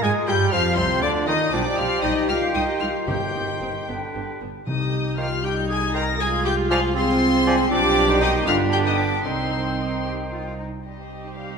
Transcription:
0.02 G#2 G#3 F4 G#4 G#5 G#6
0.27 G2 G3 G4 G5 G6
0.52 F2 F3 F4 F5 F6
0.77 C2 C3 C4 C5 C6
1.01 D2 D3 D4 D5 D6
1.26 D#2 D#3 D#4 D#5 D#6
1.51 B1 F3 G3 D4 F4 G4 D5 G5 D6
1.77 B1 G3 F4 F5 F6
2.02 B1 G3 D#4 F4 D#5 D#6
2.28 C2 D#3 G3 D#4 F4 C5 F5 G5 F6
2.54 C2 G3 D#4 D#5 D#6
2.80 C2 G3 D#4 F4 F5 F6
3.07 G1 G2 D#3 C4 D#4 G4 C5 G5 G6
3.34 G1 C4 D#4
3.61 G1 C4 D#4
3.88 G1 D3 B3 D4 B4 G5
4.15 G1 B3 D4
4.40 G1 B3 D4
4.67 C2 C3 G3 D#4 G4 D#5 D#6
5.18 D#3 F4 C5 F5 G5 F6
5.43 D#4 G4 G5 G6
5.69 G#4 G#5 G#6
5.94 D#3 A#4 C5 G5 A#5 A#6
6.19 G#3 F4 G#4 G#5 G#6
6.44 G4 G5 G6
6.70 F3 F4 D5 F5 G#5 F6
6.95 G#3 C4 G#4 C5 C6
7.47 F3 D5 G#5
7.71 B1 F3 G3 D4 F4 G4 D5 G5 D6
8.08 D#3 D#4 C5
8.21 D#4 D#5 D#6
8.46 G1 D3 B3 D4 F4 B4 F5 G5 F6
8.72 G4 G5 G6
8.85 D#4 D#5 D#6
8.98 D4 D5 D6
9.24 C2 D#3 C4 D#4 C5 G5 C6
10.06 G4
10.33 F4
10.59 D#4
10.84 C2 G3 C4 D#4 G4 D#5
10.98 C4
11.11 D#4
11.25 C4
11.36 G3 F5
11.49 C4

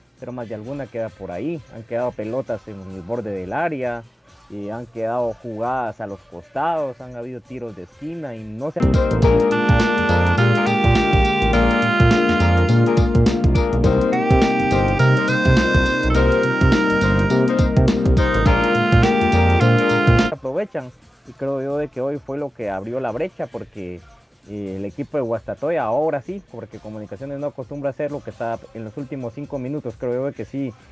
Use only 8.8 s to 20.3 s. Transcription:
Already playing: C3 G3 A#3 C4 D#4 G4 A#4 C5
8.82 C2, kick, closed hi-hat
8.94 C4 D#4 A#4 C5, kick, closed hi-hat, tambourine
9.11 A1, closed hi-hat
9.22 A#1 D3 G#3 A#3 D4 F4 G#4 A#4, kick, closed hi-hat, tambourine
9.40 closed hi-hat
9.51 A#2 D4, closed hi-hat
9.69 A#2, kick, closed hi-hat
9.79 G#3 A#3 D4 F4 A#4, snare, closed hi-hat, tambourine
9.98 F2, closed hi-hat
10.09 F2 A#3 D4 G#4 A#4, closed hi-hat, tambourine
10.27 closed hi-hat
10.37 A#2 G#3 A#3 D4 F4 G4, closed hi-hat, tambourine
10.55 A#3 D4 G#4 A#4, closed hi-hat
10.67 A#2 G4, closed hi-hat, tambourine
10.84 A#2, kick, closed hi-hat
10.95 A#1 G#3 A#3 D4 F4 A#4, snare, closed hi-hat, tambourine
11.13 A#1, kick, closed hi-hat
11.25 closed hi-hat, tambourine
11.42 A1, closed hi-hat
11.53 A#1 G#3 A#3 D4 F4 G#4 A#4, closed hi-hat, tambourine
11.71 closed hi-hat
11.82 A#2, closed hi-hat
12.00 A#2, kick, closed hi-hat
12.11 G#3 A#3 D4 F4 A#4, snare, closed hi-hat, tambourine
12.29 F2, snare, closed hi-hat
12.40 F2 A#3 D4 G#4 A#4, closed hi-hat, tambourine
12.57 closed hi-hat
12.68 A#2 G#3 A#3 D4 F4 A#4, closed hi-hat, tambourine
12.86 A#3 D4 G#4 A#4, closed hi-hat
12.97 A#2, kick, closed hi-hat, tambourine
13.15 A#2, kick, closed hi-hat
13.25 C2 G#3 A#3 D4 F4 A#4, snare, closed hi-hat, tambourine
13.44 C2, kick, closed hi-hat
13.55 A#3 D4 G#4 A#4, kick, closed hi-hat, tambourine
13.73 B1, closed hi-hat
13.83 C2 C3 G3 A#3 C4 D#4 A#4 C5, kick, closed hi-hat, tambourine
14.01 closed hi-hat
14.13 C3 G4, closed hi-hat
14.30 C3, kick, closed hi-hat
14.41 G3 A#3 C4 D#4 A#4, snare, closed hi-hat, tambourine
14.60 G1, closed hi-hat
14.70 G1 C4 D#4 A#4 C5, closed hi-hat, tambourine
14.88 closed hi-hat
14.99 C3 G3 A#3 C4 D#4 A#4, closed hi-hat, tambourine
15.17 C4 D#4 A#4 C5, closed hi-hat
15.28 C3 C5, closed hi-hat, tambourine
15.45 C3, kick, closed hi-hat
15.57 C2 G3 A#3 C4 D#4 F4, snare, closed hi-hat, tambourine
15.75 C2, kick, closed hi-hat
15.86 closed hi-hat, tambourine
16.03 B1, closed hi-hat
16.10 A4
16.14 C2 G3 A#3 C4 D#4 A#4 C5, closed hi-hat, tambourine
16.32 closed hi-hat
16.43 C3, closed hi-hat
16.61 C3, kick, closed hi-hat
16.72 G3 A#3 C4 D#4 A#4, snare, closed hi-hat, tambourine
16.90 G1, closed hi-hat
17.01 G1 C4 D#4 A#4 C5, closed hi-hat, tambourine
17.19 closed hi-hat
17.30 C3 G3 A#3 C4 D#4 A#4, closed hi-hat, tambourine
17.48 C4 D#4 A#4 C5, closed hi-hat
17.59 C3, kick, closed hi-hat, tambourine
17.76 C3, kick, closed hi-hat
17.88 C2 G3 A#3 C4 D#4 A#4, snare, closed hi-hat, tambourine
18.05 C2, kick, closed hi-hat
18.17 C4 D#4 A#4 C5, kick, closed hi-hat, tambourine
18.34 A1, closed hi-hat
18.45 A#1 D3 G#3 A#3 D4 F4 G#4 A#4, kick, closed hi-hat, tambourine
18.64 closed hi-hat
18.75 A#2, closed hi-hat
18.92 A#2, kick, closed hi-hat
19.03 G#3 A#3 D4 F4 G4 A#4, snare, closed hi-hat, tambourine
19.21 F2, closed hi-hat
19.32 F2 A#3 D4 G#4 A#4, closed hi-hat, tambourine
19.50 closed hi-hat
19.60 A#2 G#3 A#3 D4 F4 C5, closed hi-hat, tambourine
19.78 A#3 D4 G#4 A#4, closed hi-hat
19.89 A#2, closed hi-hat, tambourine
20.07 A#2, kick, closed hi-hat
20.19 A#1 G#3 A#3 D4 F4 A#4, snare, closed hi-hat, tambourine

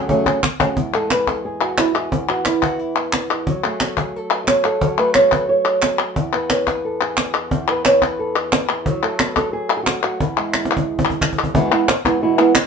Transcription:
0.09 F#2 C#3 F#3 A3 C#4 G#4, cajon bass
0.26 F#3 A3 C#4 G#4, cajon bass
0.42 muted nylon-string guitar stroke, cajon bass, clap
0.60 F#3 A3 C#4 G#4, cajon bass
0.76 E2, cajon bass
0.93 G#3 A4
1.10 B4, cajon slap, clap
1.27 A4, cajon bass, cajon slap
1.45 G#4
1.62 F#4
1.78 E4, cajon slap, clap
1.96 G#4
2.12 E2, cajon bass
2.29 E3 F#4
2.45 E4, cajon slap, clap
2.63 F#4, cajon bass
2.79 E4
2.97 B3
3.13 cajon slap, clap
3.30 E2
3.47 F#3, cajon bass
3.63 A3 G#4, cajon slap
3.80 F#4, cajon slap, clap
3.97 G#4, cajon bass
4.16 A4
4.32 B4
4.44 C#5 D#5, cajon slap, clap
4.65 A4
4.81 F#3, cajon bass
4.98 A3 B4
5.14 C#5, cajon slap, clap
5.32 B4, cajon bass
5.49 C#5
5.82 cajon slap, clap
6.00 cajon slap
6.16 E2, cajon bass
6.34 B3 B4
6.50 C#5, cajon slap, clap
6.67 B4, cajon bass, cajon slap
6.85 A4
7.02 G#4
7.17 cajon slap, clap
7.34 clap
7.51 E2, cajon bass
7.69 B3 B4
7.85 C#5, cajon slap, clap
8.02 B4, cajon bass, cajon slap
8.19 A4
8.36 G#4
8.52 cajon slap, clap
8.70 E2
8.86 F#3, cajon bass
9.02 A3 A4
9.19 B4, cajon slap, clap
9.36 A4, cajon bass, cajon slap
9.53 G#4
9.69 F#4
9.77 G#4
9.83 F#4, cajon slap, clap
10.03 F#4, clap
10.20 E2 E4, cajon bass
10.37 G#3, cajon slap
10.54 cajon slap, clap
10.65 cajon slap
10.77 cajon bass
10.99 cajon bass
11.10 cajon bass
11.21 cajon bass, clap
11.33 cajon bass
11.44 cajon bass
11.54 E2 B2 E3 G#3 B3 E4, cajon bass
11.71 E3 G#3 B3 E4
11.88 muted nylon-string guitar stroke, cajon slap, clap
12.05 E3 G#3 B3 E4, cajon bass, cajon slap
12.21 E2 B2 E3 G#3 B3 E4
12.39 E3 G#3 B3 E4
12.55 muted nylon-string guitar stroke, cajon slap, clap

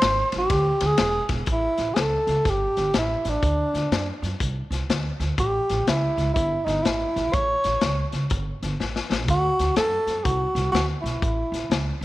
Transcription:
Already playing: C5
0.02 G#1, snare, ride
0.32 G#1, snare, ride
0.38 G4
0.50 D2, kick, snare, ride
0.81 D2, snare, ride
0.86 G#4
0.98 E1, snare, ride
1.29 E1, kick, snare, ride
1.46 A1, kick, closed hi-hat
1.51 E4
1.78 A1, snare, closed hi-hat
1.94 C#2 G#4, snare, closed hi-hat
2.00 A4
2.27 C#2, snare, closed hi-hat
2.45 G1, kick, snare, closed hi-hat
2.50 G4
2.77 G1, snare, closed hi-hat
2.94 A1, snare, closed hi-hat
2.98 E4
3.25 A1, snare, closed hi-hat
3.30 D4
3.42 D2, kick, closed hi-hat
3.74 D2, snare, closed hi-hat
3.91 F#2, snare, closed hi-hat
4.22 F#2, snare, closed hi-hat
4.40 C2, kick, closed hi-hat
4.71 C2, snare, closed hi-hat
4.90 D2, snare, closed hi-hat
5.20 D2, snare, closed hi-hat
5.38 A1 G4, kick, closed hi-hat
5.70 A1, snare, closed hi-hat
5.87 C#2 E4, snare, closed hi-hat
6.17 C#2, snare, closed hi-hat
6.34 G1 E4, kick, closed hi-hat
6.65 G1 D#4, snare, closed hi-hat
6.83 A1 E4, snare, closed hi-hat
7.16 A1, snare, closed hi-hat
7.33 A1 C#5, kick, closed hi-hat
7.64 A1, snare, closed hi-hat
7.81 C#2, snare, closed hi-hat
8.12 C#2, snare, closed hi-hat
8.30 G1, kick, closed hi-hat
8.62 G1, snare, closed hi-hat
8.80 A1, snare
8.96 snare
9.11 A1, snare
9.28 D2 F#4, kick, snare, closed hi-hat
9.59 D2, snare, closed hi-hat
9.76 F#2 A4, snare, closed hi-hat
10.07 F#2, snare, closed hi-hat
10.24 C2 F#4, kick, closed hi-hat
10.55 C2, snare, closed hi-hat
10.72 D2 F#4, snare, closed hi-hat
11.02 B1 E4, closed hi-hat
11.06 snare
11.22 A1, kick, closed hi-hat
11.52 A1, snare, closed hi-hat
11.70 C#2, snare, closed hi-hat
12.01 C#2

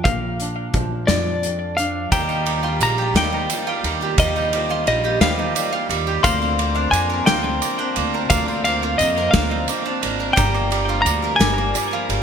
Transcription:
Already playing: F3
0.04 A#1 A#2 F5, kick, closed hi-hat
0.40 D4, closed hi-hat
0.74 A#1 F3, kick, closed hi-hat
1.07 F2 D5, snare, closed hi-hat
1.12 F4
1.43 F2, closed hi-hat
1.77 D4 F5, closed hi-hat
2.12 D#2 D#3 F3 G3 A#3 D#4 F4 G4 A#4 D#5 G5 A#5, kick, ride, tambourine
2.29 D#4, tambourine
2.46 F3 G3 A#3 D#4 F4 G4 A#4 D#5, ride
2.63 A#3 F4 G4
2.80 A#1 G3 D#4 F4 A#4 D#5 A#5, ride, tambourine
2.98 A#3 F4 G4
3.14 D#2 D#3 F3 G3 A#3 D#4 F4 A#4 D#5 G5, snare, ride
3.18 G4
3.33 D#4
3.49 F3 G3 A#3 D#4 F4 G4 A#4 D5, ride, tambourine
3.67 A#3 F4 G4
3.84 D#2 G3 D#4 F4 A#4 D#5, ride, tambourine
4.01 A#3 F4 G4
4.18 D#2 D#3 F3 G3 A#3 D#4 F4 G4 A#4 D#5 F5, kick, ride, tambourine
4.36 D#4, tambourine
4.53 F3 G3 A#3 D#4 F4 G4 A#4 C5, ride
4.69 A#3 F4 G4
4.86 A#1 G3 D#4 F4 A#4 D#5, ride
5.04 A#3 F4 G4
5.20 D#2 D#3 F3 G3 A#3 D#4 F4 G4 A#4 C5 F5, snare, ride
5.39 D#4
5.55 F3 G3 A#3 D#4 F4 G4 A#4 D5, ride, tambourine
5.73 A#3 F4 G4
5.89 D#2 G3 D#4 F4 A#4 D#5, ride, tambourine
6.07 A#3 F4 G4
6.23 D2 D3 F3 A#3 C4 D4 F4 A#4 C5 D5 F5 C6, kick, ride, tambourine
6.42 C4, tambourine
6.59 F3 A#3 C4 D4 F4 A#4 C5 D5, ride
6.75 C4 D4 A#4
6.91 F2 A#3 D4 F4 C5 D5 G#5, ride, tambourine
7.10 C4 D4 A#4
7.26 D2 D3 F3 A#3 C4 D4 F4 A#4 F5 G5, snare, ride
7.44 C4
7.62 F3 A#3 C4 D4 F4 A#4 C5 F5, ride, tambourine
7.78 C4 D4 A#4
7.96 D2 A#3 D4 F4 C5 D5, ride, tambourine
8.14 C4 D4 A#4
8.30 D2 D3 F3 A#3 C4 D4 F4 A#4 D5 F5, kick, ride, tambourine
8.48 C4, tambourine
8.64 F3 A#3 C4 D4 F4 A#4 C5 F5, ride, tambourine
8.82 C4 D4 F4 A#4
8.98 F2 A#3 C4 F4 C5 D#5, ride, tambourine
9.02 F5
9.16 C4 D4 A#4, tambourine
9.31 D2 D3 A#3 F5, kick, snare, ride
9.35 F3 A#3 C4 D4 F4 A#4 C5 F5
9.51 C4
9.68 F3 A#3 C4 D4 F4 A#4 C5 F5, ride, tambourine
9.85 C4 D4 A#4
10.03 G#1 A#3 D4 F4 C5 D5, ride, tambourine
10.19 C4 D4 A#4
10.33 G2 G3 G5, ride
10.37 G1 G2 D3 F3 G3 A#3 D4 F4 A#4 D5 A#5, kick, tambourine
10.54 A#3, tambourine
10.71 F3 G3 A#3 D4 F4 A#4 D5, ride
10.88 F3 A#3 D4 F4 A#4
11.02 D2 A#5
11.06 G3 D4 F4 A#4 D5, ride, tambourine
11.22 F3 A#3 D4 A#4
11.36 G1 G2 D3 G#5
11.40 F3 G3 A#3 D4 F4 A#4, snare, ride
11.58 A#3
11.74 F3 G3 A#3 D4 F4 A#4 D5, ride, tambourine
11.91 F3 A#3 D4 F4 A#4
12.09 G1 G3 D4 F4 A#4 D5, ride, tambourine

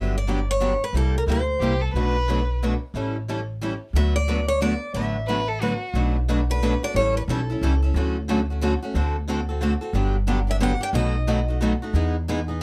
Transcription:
Already playing: G1 D3 F#3 B3 D4 G4 E5
0.18 D5
0.28 D3 F#3 B3 D4 G4
0.51 C#5
0.60 D3 F#3 B3 D4 G4
0.84 B4
0.93 C2 C3 G3 A#3 E4
0.97 G4 A4
1.18 A#4
1.27 D2 C3 G3 A#3 E4 G4
1.32 C5
1.60 C2 C3 G3 A#3 E4 G4
1.81 A4
1.93 B1 B2 F#3 A3 D4 F#4 B4
2.29 B2 F#3 A3 D4 F#4 B4
2.63 B2 F#3 A3 D4 F#4 B4
2.94 A1 E3 G3 C#4 E4 A4
3.29 E3 G3 C#4 E4 A4
3.61 E3 G3 C#4 E4 A4
3.93 D2 D3 F#3 A3 B3 D4 F#4 B4 E5
4.16 D5
4.28 D3 F#3 A3 B3 D4 F#4 B4
4.48 C#5
4.61 D3 F#3 A3 B3 D4 F#4 B4 D5
4.94 A1 D3 F#3 A3 B3 D4 F#4 B4 E5
5.27 D3 F#3 A3 B3 D4 F#4 B4
5.48 A4
5.61 D3 F#3 A3 B3 D4 F#4 B4
5.94 B1 B2 F#3 A3 D4 F#4 B4
6.29 B2 F#3 A3 D4 F#4 B4
6.50 A3 D4 F#4 B4
6.62 B2 F#3 A3 D4 F#4 B4
6.83 A3 D4 F#4 D5
6.94 A1 E3 G3 C#4 E4 A4 C#5
7.17 B4
7.28 B1 E3 G3 C#4 E4 A4
7.50 C#4 E4 A4
7.61 C#2 E3 G3 C#4 E4 A4
7.82 C#4 E4 A4
7.94 D2 D3 F#3 A3 C#4 F#4 A4
8.29 D3 F#3 A3 C#4 F#4 A4
8.50 A3 C#4 F#4
8.61 D3 F#3 A3 C#4 F#4 A4
8.82 A3 C#4 F#4
8.94 D2 D3 A3 C4 F#4 A4
9.28 D3 A3 C4 F#4 A4
9.49 C4 F#4 A4
9.62 D3 A3 C4 F#4 A4
9.81 C4 F#4 A4
9.93 G1 D3 F#3 B3 D4 G4
10.27 D3 F#3 B3 D4 G4
10.47 B3 D4 G4 E5
10.60 D3 F#3 B3 D4 G4 F#5
10.81 B3 D4 G4 G5
10.93 B1 B2 D#3 F#3 A3 B3 D#4 F#4 A4 D#5
11.27 B2 D#3 F#3 A3 B3 D#4 F#4 A4
11.48 A3 D#4 F#4
11.61 B2 D#3 F#3 A3 B3 D#4 F#4 A4
11.82 A3 D#4 F#4
11.93 E2 E3 G#3 B3 D#4 G#4
12.28 E3 G#3 B3 D#4 G#4
12.48 B3 D#4 G#4

